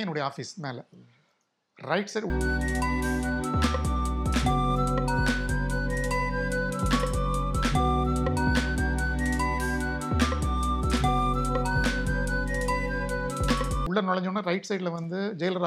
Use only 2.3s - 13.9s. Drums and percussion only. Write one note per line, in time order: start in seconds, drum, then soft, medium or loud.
2.41 closed hi-hat medium
2.61 closed hi-hat soft
2.68 closed hi-hat medium
2.75 closed hi-hat medium
2.82 closed hi-hat medium
3.02 open hi-hat medium
3.23 closed hi-hat medium
3.44 closed hi-hat medium
3.64 snare loud
3.64 clap loud
3.64 closed hi-hat medium
3.74 cross-stick loud
3.85 closed hi-hat medium
4.05 closed hi-hat medium
4.26 closed hi-hat soft
4.32 snare loud
4.32 clap medium
4.32 closed hi-hat medium
4.39 closed hi-hat medium
4.46 closed hi-hat medium
4.87 closed hi-hat medium
4.98 cross-stick medium
5.08 closed hi-hat medium
5.28 cross-stick medium
5.28 snare loud
5.28 clap loud
5.28 closed hi-hat medium
5.49 closed hi-hat medium
5.70 closed hi-hat medium
5.90 closed hi-hat soft
5.97 closed hi-hat medium
6.04 closed hi-hat medium
6.11 closed hi-hat medium
6.52 closed hi-hat medium
6.72 closed hi-hat medium
6.79 closed hi-hat medium
6.86 closed hi-hat medium
6.92 snare loud
6.92 clap loud
6.92 closed hi-hat medium
7.00 cross-stick loud
7.00 closed hi-hat medium
7.07 closed hi-hat medium
7.13 closed hi-hat medium
7.34 closed hi-hat medium
7.54 closed hi-hat medium
7.64 snare loud
7.64 clap medium
7.75 closed hi-hat medium
8.16 closed hi-hat medium
8.26 cross-stick medium
8.37 closed hi-hat medium
8.57 cross-stick medium
8.57 snare loud
8.57 clap loud
8.57 closed hi-hat medium
8.78 closed hi-hat medium
8.98 closed hi-hat medium
9.19 closed hi-hat soft
9.26 closed hi-hat medium
9.32 closed hi-hat medium
9.39 closed hi-hat medium
9.60 open hi-hat medium
9.80 closed hi-hat medium
10.01 closed hi-hat medium
10.21 snare loud
10.21 clap loud
10.21 closed hi-hat medium
10.32 cross-stick loud
10.42 closed hi-hat medium
10.63 closed hi-hat medium
10.83 closed hi-hat soft
10.90 snare loud
10.90 clap medium
10.90 closed hi-hat medium
10.97 closed hi-hat medium
11.04 closed hi-hat medium
11.45 closed hi-hat medium
11.55 cross-stick medium
11.66 closed hi-hat medium
11.85 cross-stick medium
11.85 snare loud
11.85 clap loud
11.85 closed hi-hat medium
12.07 closed hi-hat medium
12.27 closed hi-hat medium
12.48 closed hi-hat soft
12.54 closed hi-hat medium
12.61 closed hi-hat medium
12.68 closed hi-hat medium
13.09 closed hi-hat medium
13.30 closed hi-hat medium
13.37 closed hi-hat medium
13.43 closed hi-hat medium
13.50 snare loud
13.50 clap loud
13.50 closed hi-hat medium
13.57 cross-stick loud
13.57 closed hi-hat medium
13.64 closed hi-hat medium
13.71 closed hi-hat medium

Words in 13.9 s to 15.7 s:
உள்ளே நுழைஞ்சோன்னா ரைட் சைடில் வந்து ஜெயிலர்